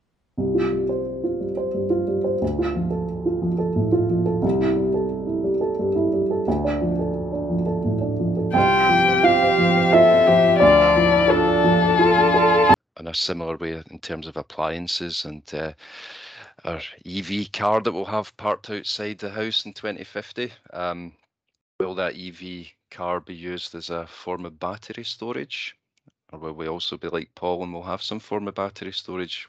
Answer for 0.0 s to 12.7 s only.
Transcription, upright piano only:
0.38 2.38 C2 soft
0.55 0.82 F4 soft
0.72 1.00 G3 soft
0.89 1.44 C5 soft
1.24 1.51 F4 soft
1.40 1.67 G3 soft
1.57 1.84 C5 soft
1.74 2.01 G2 soft
1.90 2.18 F4 soft
2.08 2.35 G3 soft
2.24 2.41 C5 soft
2.42 4.40 D2 soft
2.59 2.85 F4 soft
2.75 3.02 F3 soft
2.90 3.45 A4 soft
3.26 3.53 F4 soft
3.42 3.69 F3 soft
3.58 3.86 A4 soft
3.76 4.03 A2 soft
3.92 4.20 F4 soft
4.09 4.37 F3 soft
4.26 4.43 A4 soft
4.42 6.41 C2 medium
4.59 4.87 E4 soft
4.76 5.03 G3 soft
4.94 5.48 A4 soft
5.26 5.54 E4 soft
5.44 5.71 G3 soft
5.61 5.88 A4 soft
5.79 6.06 G2 soft
5.95 6.22 E4 soft
6.13 6.40 G3 soft
6.31 6.47 A4 soft
6.48 8.52 D2 medium
6.64 6.91 D4 soft
6.81 7.08 F3 soft
6.99 7.53 A4 soft
7.32 7.60 D4 soft
7.50 7.77 F3 soft
7.66 7.94 A4 soft
7.84 8.12 A2 soft
8.01 8.30 D4 soft
8.20 8.48 F3 soft
8.37 8.55 A4 soft
8.53 10.56 C2 soft
8.53 9.20 G5 medium
8.89 9.45 F3 soft
9.23 9.79 F4 soft
9.23 9.89 F5 medium
9.58 10.13 F3 soft
9.93 10.48 F4 soft
9.93 10.57 E5 medium
10.28 10.61 F3 soft
10.60 12.67 D2 medium
10.60 11.25 D5 medium
10.96 11.51 F3 soft
11.28 11.85 F4 soft
11.28 12.33 A4 medium
11.64 12.20 F3 soft
11.99 12.57 F4 soft
12.34 12.70 A4 soft
12.69 12.74 C2 medium
12.69 12.74 A5 medium

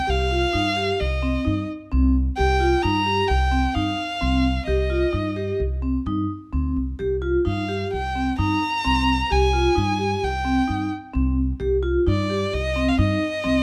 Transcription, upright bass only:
0.08 0.44 C2 medium
0.54 0.90 G2 medium
1.01 1.36 C2 medium
1.47 1.64 G2 medium
1.92 2.27 C2 medium
2.39 2.74 C2 medium
2.84 3.20 G2 medium
3.30 3.65 C2 medium
3.76 3.94 G2 medium
4.22 4.58 C2 medium
4.67 5.03 C2 medium
5.14 5.50 G2 medium
5.60 5.96 C2 medium
6.06 6.24 G2 medium
6.53 6.74 D2 medium
6.76 6.97 C2 medium
7.00 7.36 C2 medium
7.46 7.82 G2 medium
7.93 8.29 C2 medium
8.39 8.57 G2 medium
8.86 9.21 C2 medium
9.31 9.67 C2 medium
9.77 10.13 G2 medium
10.23 10.59 C2 medium
10.70 10.87 G2 medium
11.15 11.51 C2 medium
11.61 11.96 C2 medium
12.07 12.43 G2 medium
12.53 12.89 C2 medium
12.98 13.17 G2 medium
13.45 13.63 C2 medium

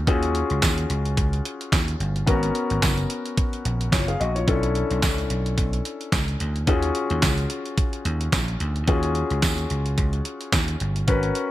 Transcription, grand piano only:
0.07 2.23 C#4 medium
0.07 2.23 F4 medium
0.07 2.24 F#4 medium
0.07 2.24 G#4 medium
2.26 4.43 B3 medium
2.26 4.43 C#4 medium
2.26 3.89 F#4 medium
2.26 3.90 A#4 medium
3.93 4.07 F4 soft
3.93 4.07 C#5 medium
4.08 4.20 G#4 medium
4.08 4.19 F5 medium
4.20 4.35 F#4 medium
4.20 4.35 D#5 medium
4.35 4.62 F4 medium
4.35 4.62 C#5 medium
4.47 6.64 C#4 medium
4.47 6.64 D4 medium
4.47 6.64 E4 medium
4.47 6.64 A4 medium
6.67 8.84 C#4 medium
6.67 8.84 F4 medium
6.67 8.84 F#4 medium
6.67 8.84 G#4 medium
8.87 11.04 C#4 medium
8.87 11.04 F4 medium
8.87 11.04 F#4 medium
8.87 11.05 G#4 medium
11.07 11.51 C#4 medium
11.07 11.51 F#4 medium
11.07 11.51 A#4 medium
11.07 11.51 B4 medium

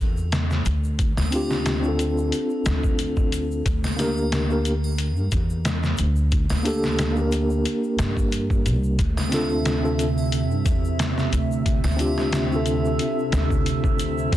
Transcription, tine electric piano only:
1.31 1.78 C4 medium
1.31 1.79 D4 medium
1.31 1.80 F4 medium
1.35 1.81 G4 medium
1.79 3.62 C4 medium
1.79 3.63 D4 medium
1.85 3.65 F4 medium
1.85 3.66 A4 medium
3.97 4.45 A#3 loud
3.97 4.45 D4 medium
3.97 4.46 G4 medium
4.01 4.47 A#4 loud
4.48 4.71 A#3 medium
4.48 4.72 D4 medium
4.48 4.73 G4 medium
4.52 4.74 A#4 medium
6.63 7.11 A#3 medium
6.63 7.12 D4 medium
6.63 7.13 G4 medium
6.68 7.14 A4 loud
7.12 8.95 A#3 medium
7.12 8.96 D4 medium
7.18 8.98 G4 medium
7.18 8.99 A#4 medium
9.29 9.78 C4 medium
9.29 9.79 D4 medium
9.29 9.79 F4 medium
9.34 9.80 A4 loud
9.81 10.04 C4 medium
9.81 10.05 D4 medium
9.81 10.06 F4 medium
9.85 10.07 A4 medium
11.97 12.45 C4 medium
11.97 12.46 D4 medium
11.97 12.46 F4 medium
12.01 12.47 G4 loud
12.46 14.28 C4 medium
12.46 14.30 D4 medium
12.53 14.32 F4 medium
12.53 14.33 A4 medium

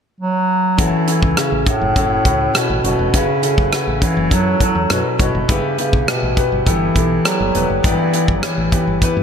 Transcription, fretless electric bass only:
0.79 0.90 F#1 medium
1.23 1.34 C#2 medium
1.52 1.63 A1 medium
1.81 1.92 F#1 medium
1.96 2.18 F#1 medium
2.25 2.47 C#2 medium
2.70 2.81 A1 medium
2.84 2.95 F#1 medium
2.99 3.10 E1 medium
3.14 3.25 F#1 medium
3.58 3.69 F#1 medium
3.87 3.98 A1 medium
4.17 4.28 F#1 medium
4.31 4.53 F#2 loud
4.75 4.86 E2 medium
4.90 5.01 F#2 medium
5.20 5.31 F#1 medium
5.35 5.46 F#1 medium
5.49 5.60 G1 loud
5.93 6.04 B1 medium
6.23 6.34 A1 medium
6.52 6.63 G1 medium
6.66 6.89 G1 medium
6.96 7.18 B1 medium
7.40 7.51 G1 medium
7.55 7.66 E1 medium
7.70 7.81 F#1 medium
7.84 7.95 G1 loud
8.28 8.39 G1 medium
8.58 8.69 A1 medium
8.87 8.98 G1 medium
9.17 9.22 G2 medium

